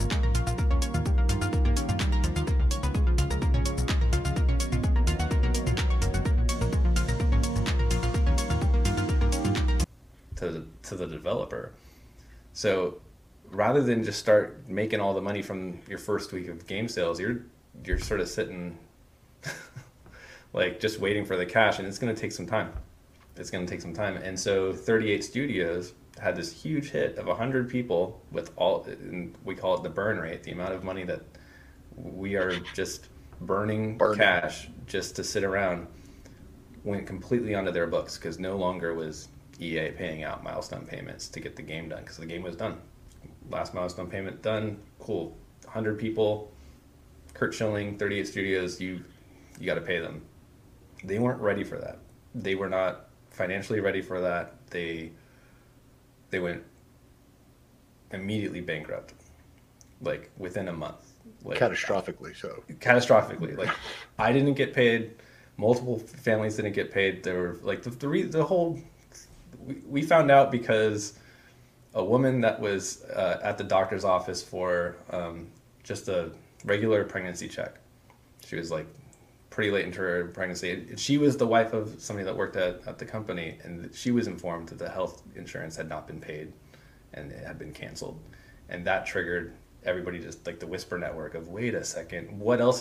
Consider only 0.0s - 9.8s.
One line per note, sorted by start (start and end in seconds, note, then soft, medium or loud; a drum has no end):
0.00 0.57 C#3 medium
0.00 0.57 F3 medium
0.00 2.44 A#3 medium
0.00 0.57 F4 medium
0.00 3.23 A#4 medium
0.00 5.12 F5 medium
0.00 1.34 A#5 medium
0.00 1.34 C#6 medium
0.11 0.17 G#3 medium
0.11 0.17 G#4 medium
0.11 kick loud
0.11 clap loud
0.11 shaker medium
0.23 0.28 A#4 medium
0.23 0.28 A#5 medium
0.23 mid tom medium
0.35 0.42 A#1 loud
0.35 0.44 F4 loud
0.35 0.44 F5 medium
0.35 open hi-hat loud
0.35 shaker medium
0.47 0.54 A#1 medium
0.47 0.55 F4 loud
0.47 0.55 F5 medium
0.47 shaker medium
0.58 2.45 D#3 medium
0.58 2.45 G3 medium
0.58 0.64 A#3 loud
0.58 3.23 D#4 medium
0.58 2.45 G4 medium
0.58 0.64 A#4 medium
0.58 kick loud
0.58 shaker medium
0.71 0.77 D#2 medium
0.71 0.76 C#4 loud
0.71 0.76 C#5 medium
0.82 0.87 C#5 medium
0.82 0.87 C#6 medium
0.82 cross-stick medium
0.82 open hi-hat loud
0.82 shaker medium
0.94 1.01 D#2 medium
0.94 0.99 F4 medium
0.94 0.99 F5 medium
0.94 mid tom medium
0.94 shaker medium
1.06 1.11 G3 medium
1.06 1.11 G4 medium
1.06 2.47 G5 medium
1.06 kick loud
1.06 shaker medium
1.18 1.26 A#3 medium
1.18 1.26 A#4 medium
1.29 1.37 G2 loud
1.29 1.38 F4 loud
1.29 1.38 F5 medium
1.29 open hi-hat loud
1.29 shaker medium
1.41 1.48 G2 medium
1.41 1.50 F4 loud
1.41 1.50 F5 medium
1.41 shaker medium
1.53 1.62 A#3 loud
1.53 1.62 A#4 medium
1.53 kick loud
1.53 shaker medium
1.65 1.72 G2 medium
1.65 1.73 A#3 loud
1.65 1.73 A#4 medium
1.65 cross-stick medium
1.76 1.85 C#4 medium
1.76 1.85 C#5 medium
1.76 open hi-hat loud
1.76 shaker medium
1.89 1.96 G2 medium
1.89 1.94 F4 medium
1.89 1.94 F5 medium
1.89 mid tom medium
1.89 shaker medium
2.00 2.06 G3 medium
2.00 2.06 G4 medium
2.00 kick loud
2.00 clap loud
2.00 shaker medium
2.12 2.21 A#4 loud
2.12 2.21 A#5 medium
2.24 2.31 D#2 loud
2.24 2.33 F3 medium
2.24 2.33 F4 medium
2.24 open hi-hat loud
2.24 shaker medium
2.36 2.43 D#2 medium
2.36 2.44 F4 medium
2.36 2.44 F5 medium
2.36 shaker medium
2.47 4.35 C#3 medium
2.47 4.35 F3 medium
2.47 4.34 G#3 medium
2.47 2.53 A#3 loud
2.47 5.07 C#4 medium
2.47 4.35 F4 medium
2.47 2.53 A#4 medium
2.47 kick loud
2.47 cross-stick medium
2.47 shaker medium
2.60 2.66 C#2 medium
2.71 2.76 C#5 medium
2.71 2.76 C#6 medium
2.71 open hi-hat loud
2.71 shaker medium
2.83 2.90 C#2 medium
2.83 2.92 B3 medium
2.83 4.95 G#4 medium
2.83 2.92 B4 medium
2.83 shaker medium
2.94 3.00 G#3 medium
2.94 3.00 G#4 medium
2.94 7.01 D#5 medium
2.94 kick loud
2.94 shaker medium
3.07 3.12 F3 medium
3.07 3.12 F4 medium
3.18 3.26 C#2 loud
3.18 3.27 F4 loud
3.18 3.27 F5 medium
3.18 open hi-hat loud
3.18 shaker medium
3.30 3.37 C#2 medium
3.30 3.39 A#4 medium
3.30 3.39 A#5 medium
3.30 cross-stick medium
3.30 shaker medium
3.42 3.47 A#3 loud
3.42 3.47 A#4 medium
3.42 kick loud
3.42 shaker medium
3.54 3.61 B1 medium
3.54 3.59 C#4 loud
3.54 3.59 C#5 medium
3.54 mid tom medium
3.65 3.71 C#5 medium
3.65 3.71 C#6 medium
3.65 open hi-hat loud
3.65 shaker medium
3.78 3.85 B1 medium
3.78 shaker medium
3.89 3.94 G#3 medium
3.89 3.95 G#4 medium
3.89 kick loud
3.89 clap loud
3.89 shaker medium
4.01 4.06 A#4 medium
4.01 4.06 A#5 medium
4.01 mid tom medium
4.13 4.20 C#2 loud
4.13 4.22 F4 loud
4.13 4.22 F5 medium
4.13 cross-stick medium
4.13 open hi-hat loud
4.13 shaker medium
4.25 4.32 C#2 medium
4.25 4.33 F4 loud
4.25 4.33 F5 medium
4.25 shaker medium
4.36 6.23 D#3 medium
4.36 6.23 F#3 medium
4.36 4.42 A#3 loud
4.36 6.23 B3 medium
4.36 6.25 B3 medium
4.36 6.23 F#4 medium
4.36 4.42 A#4 medium
4.36 kick loud
4.36 shaker medium
4.49 4.55 B1 medium
4.49 4.54 C#4 loud
4.49 4.54 C#5 medium
4.49 7.01 C#5 medium
4.60 4.65 C#5 medium
4.60 4.65 C#6 medium
4.60 open hi-hat loud
4.60 shaker medium
4.72 4.79 B1 medium
4.72 4.77 F4 medium
4.72 6.25 F#4 medium
4.72 4.77 F5 medium
4.72 mid tom medium
4.72 shaker medium
4.84 4.89 G#3 medium
4.84 4.89 G#4 medium
4.84 kick loud
4.84 shaker medium
4.96 5.04 A#3 medium
4.96 5.04 A#4 medium
4.96 cross-stick medium
5.07 5.15 D#2 loud
5.07 5.16 F4 loud
5.07 5.16 F5 medium
5.07 open hi-hat loud
5.07 shaker medium
5.19 5.26 D#2 medium
5.19 5.28 F#4 loud
5.19 5.28 F#5 medium
5.19 shaker medium
5.31 5.40 A#3 loud
5.31 5.40 A#4 medium
5.31 kick loud
5.31 shaker medium
5.43 5.50 B1 medium
5.43 5.51 A#3 loud
5.43 5.51 A#4 medium
5.54 5.63 A#3 medium
5.54 5.63 A#4 medium
5.54 open hi-hat loud
5.54 shaker medium
5.67 5.74 B1 medium
5.67 5.78 F4 medium
5.67 5.78 F5 medium
5.67 mid tom medium
5.67 shaker medium
5.78 5.87 A#4 medium
5.78 5.87 A#5 medium
5.78 kick loud
5.78 cross-stick medium
5.78 clap loud
5.78 shaker medium
5.90 6.01 C#5 medium
5.90 6.01 C#6 medium
6.02 6.09 F#1 loud
6.02 6.11 A#3 medium
6.02 6.11 A#4 medium
6.02 open hi-hat loud
6.02 shaker medium
6.14 6.21 F#1 medium
6.14 6.19 F#4 medium
6.14 6.19 F#5 medium
6.14 shaker medium
6.25 8.12 C#3 medium
6.25 8.12 F3 medium
6.25 6.31 A#3 loud
6.25 9.84 A#3 medium
6.25 8.12 F4 medium
6.25 6.31 A#4 medium
6.25 9.84 A#4 medium
6.25 kick loud
6.25 shaker medium
6.36 6.44 A#1 medium
6.36 9.84 F5 medium
6.36 8.90 A#5 medium
6.49 6.54 C#5 medium
6.49 6.54 C#6 medium
6.49 open hi-hat loud
6.49 ride medium
6.49 shaker medium
6.61 6.68 A#1 medium
6.61 6.70 A#3 medium
6.61 6.70 A#4 medium
6.61 shaker medium
6.73 6.78 G#3 medium
6.73 6.78 G#4 medium
6.73 kick loud
6.73 cross-stick medium
6.73 shaker medium
6.85 6.90 F3 medium
6.85 6.90 F4 medium
6.96 7.04 A#1 loud
6.96 7.05 F4 loud
6.96 7.05 F5 medium
6.96 open hi-hat loud
6.96 ride medium
6.96 shaker medium
7.08 7.15 A#1 medium
7.08 7.17 A#4 medium
7.08 7.17 A#5 medium
7.08 8.90 C#6 medium
7.08 shaker medium
7.20 7.25 A#3 loud
7.20 7.25 A#4 medium
7.20 kick loud
7.20 shaker medium
7.32 7.39 G#1 medium
7.32 7.37 C#4 loud
7.32 7.37 C#5 medium
7.32 mid tom medium
7.43 7.49 C#5 medium
7.43 7.49 C#6 medium
7.43 open hi-hat loud
7.43 ride medium
7.43 shaker medium
7.56 7.63 G#1 medium
7.56 cross-stick medium
7.56 shaker medium
7.67 7.72 G#3 medium
7.67 7.72 G#4 medium
7.67 kick loud
7.67 clap loud
7.67 shaker medium
7.79 7.84 A#4 medium
7.79 7.84 A#5 medium
7.79 mid tom loud
7.91 7.98 A#1 loud
7.91 8.00 F4 loud
7.91 8.00 F5 medium
7.91 open hi-hat loud
7.91 ride medium
7.91 shaker medium
8.03 8.10 A#1 medium
8.03 8.11 F4 loud
8.03 8.11 F5 medium
8.03 shaker medium
8.14 9.84 D#3 medium
8.14 9.84 G3 medium
8.14 8.20 A#3 loud
8.14 9.84 D#4 medium
8.14 9.84 G4 medium
8.14 8.20 A#4 medium
8.14 kick loud
8.14 shaker medium
8.26 8.33 D#2 medium
8.26 8.32 C#4 loud
8.26 8.32 C#5 medium
8.38 8.43 C#5 medium
8.38 8.43 C#6 medium
8.38 cross-stick medium
8.38 open hi-hat loud
8.38 ride medium
8.38 shaker medium
8.50 8.57 D#2 medium
8.50 8.55 F4 medium
8.50 8.55 F5 medium
8.50 mid tom medium
8.50 shaker medium
8.61 8.67 G3 medium
8.61 8.67 G4 medium
8.61 kick loud
8.61 shaker medium
8.74 8.82 A#3 medium
8.74 8.82 A#4 medium
8.85 8.93 G2 loud
8.85 8.94 F4 loud
8.85 8.94 F5 medium
8.85 9.84 G5 medium
8.85 open hi-hat loud
8.85 ride medium
8.85 shaker medium
8.97 9.04 G2 medium
8.97 9.06 F4 loud
8.97 9.06 F5 medium
8.97 shaker medium
9.09 9.18 A#3 loud
9.09 9.18 A#4 medium
9.09 kick loud
9.09 shaker medium
9.21 9.28 G2 medium
9.21 9.29 A#3 loud
9.21 9.29 A#4 medium
9.21 cross-stick medium
9.32 9.41 C#4 medium
9.32 9.41 C#5 medium
9.32 open hi-hat loud
9.32 ride medium
9.32 shaker medium
9.45 9.52 G2 medium
9.45 9.50 F4 medium
9.45 9.50 F5 medium
9.45 mid tom medium
9.45 shaker medium
9.56 9.61 G3 medium
9.56 9.61 G4 medium
9.56 kick loud
9.56 clap loud
9.56 shaker medium
9.68 9.77 A#4 loud
9.68 9.77 A#5 medium
9.80 9.84 D#2 medium
9.80 9.84 F3 medium
9.80 9.84 F4 medium
9.80 open hi-hat loud
9.80 ride medium
9.80 shaker medium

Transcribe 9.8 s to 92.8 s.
to the, to the developer. So rather than just start making all the money from your first week of game sales, you're you're sort of sitting like just waiting for the cash, and it's going to take some time. It's going to take some time, and so 38 Studios had this huge hit of 100 people with all and we call it the burn rate the amount of money that we are just burning Burning. cash just to sit around went completely onto their books because no longer was EA paying out milestone payments to get the game done because the game was done last milestone payment done cool 100 people Curt Schilling 38 Studios you you got to pay them. They weren't ready for that. They were not financially ready for that. They they went immediately bankrupt like within a month. Like Catastrophically so. catastrophically. Like i didn't get paid. Multiple families didn't get paid. There were like the the, re- the whole we, we found out because a woman that was uh, at the doctor's office for um, just a regular pregnancy check. She was like pretty late into her pregnancy. She was the wife of somebody that worked at, at the company and she was informed that the health insurance had not been paid and it had been canceled. And that triggered everybody just like the whisper network of wait a second what else